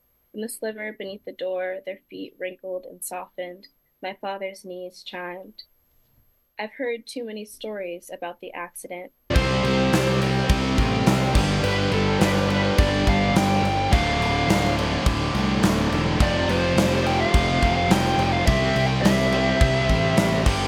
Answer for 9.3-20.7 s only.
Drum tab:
CC |x-x-x-x-x-x-x-x-|x-x-x-x-x-x-x-x-|x-x-x-x-x-x-x-x-|x-x-x-x-x-x-x-x-|
SD |----o-------o---|----oo------o---|----o-------o---|----o-------o---|
BD |o-------o-o---o-|--------o-o-----|o-------o-------|o-------o-o-----|

CC |x-x-x-x-x-x-x-x-|
SD |----oo------o---|
BD |o-------o-o---o-|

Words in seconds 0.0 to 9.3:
In the sliver beneath the door, their feet wrinkled and softened, my father's knees chimed. I've heard too many stories about the accident,